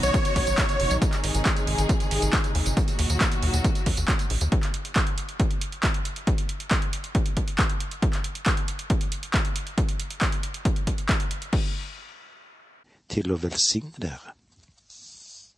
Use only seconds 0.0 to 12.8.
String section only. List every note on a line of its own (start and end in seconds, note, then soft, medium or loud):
0.00 1.00 B2 medium
0.00 4.48 D#3 medium
0.00 1.00 F#3 medium
0.00 4.48 D#4 medium
0.00 1.00 F#4 medium
1.02 2.75 C3 medium
1.02 2.75 G#3 medium
1.02 2.75 G#4 medium
2.77 4.50 A#2 medium
2.77 4.50 F#3 medium
2.77 4.50 F#4 medium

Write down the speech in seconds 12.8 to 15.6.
til å velsigne dere?